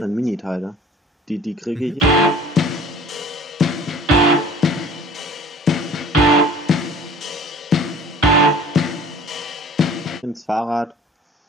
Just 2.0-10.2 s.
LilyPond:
<<
  \new Staff \with { instrumentName = "Overdriven electric guitar" } { \time 4/4 \key d \minor \tempo 4 = 116 <d d' f' a'>8 r2. r8 | <d d' f' a'>8 r2. r8 | <d d' f' a'>8 r2. r8 | <d d' f' a'>8 r2. r8 | }
  \new DrumStaff \with { instrumentName = "Drums" } \drummode { \time 4/4 <hho bd>4 <hho sn>16 sn8. hho4 <hho sn>8 sn8 | <hho bd>4 <hho sn>16 sn8. hho4 <hho sn>8 sn8 | <hho bd>4 <hho sn>4 hho4 <hho sn>4 | <hho bd>4 <hho sn>4 hho4 <hho sn>8 sn8 | }
>>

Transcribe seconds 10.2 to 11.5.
ins Fahrrad